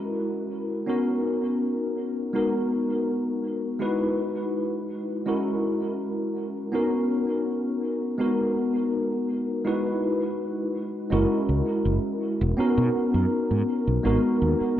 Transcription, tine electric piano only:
Already playing: G#3 C#4 E4 F#4 A#4
0.86 B3 C#4 D#4 F#4 A#4
2.33 G#3 B3 D#4 F#4 A#4
3.79 G#3 D#4 E4 F#4 B4
5.26 G#3 C#4 E4 F#4 A#4
6.72 B3 C#4 D#4 F#4 A#4
8.18 G#3 B3 D#4 F#4 A#4
9.64 G#3 D#4 E4 F#4 B4
11.10 G#3 C#4 E4 F#4 A#4
12.57 B3 C#4 D#4 F#4 A#4
14.03 G#3 B3 D#4 F#4 A#4

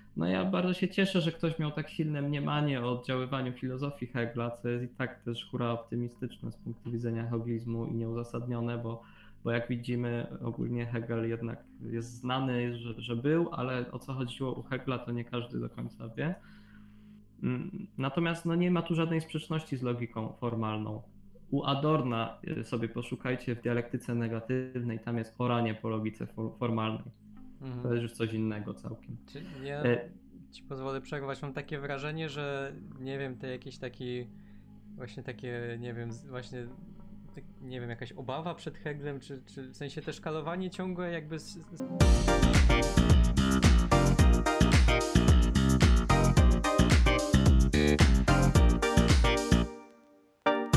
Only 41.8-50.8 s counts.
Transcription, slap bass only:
42.01 A#1
42.42 A#1
42.55 muted slap bass stroke
42.70 A#2
42.97 A#1
43.10 A#1
43.37 C2
43.64 A#1
43.92 F1
44.19 A#1
44.61 A#1
44.88 A#2
45.15 A#1
45.28 A#1
45.55 C2
45.82 A#1
46.10 F1
46.37 A#1
46.79 A#1
47.06 A#2
47.33 C2
47.46 C2
47.73 D2
48.00 C2
48.28 F1
48.55 A#1
48.97 A#1
49.24 A#2
49.51 A#1
50.73 A#1

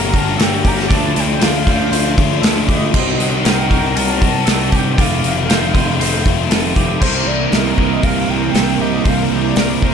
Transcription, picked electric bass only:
Already playing: G1
0.14 G1
0.39 G1
0.65 G1
0.91 D2
1.16 D2
1.41 D2
1.67 D2
1.92 D2
2.18 D2
2.42 D2
2.69 D2
2.94 C2
3.19 C2
3.45 C2
3.71 C2
3.97 C2
4.22 C2
4.47 C2
4.72 C2
4.99 F1
5.23 F1
5.49 F1
5.75 F1
6.02 F1
6.26 F1
6.51 F1
6.76 F1
7.02 C2
7.26 C2
7.53 C2
7.78 C2
8.03 C2
8.29 C2
8.54 C2
8.80 C2
9.05 C2
9.31 C2
9.57 C2
9.83 C2

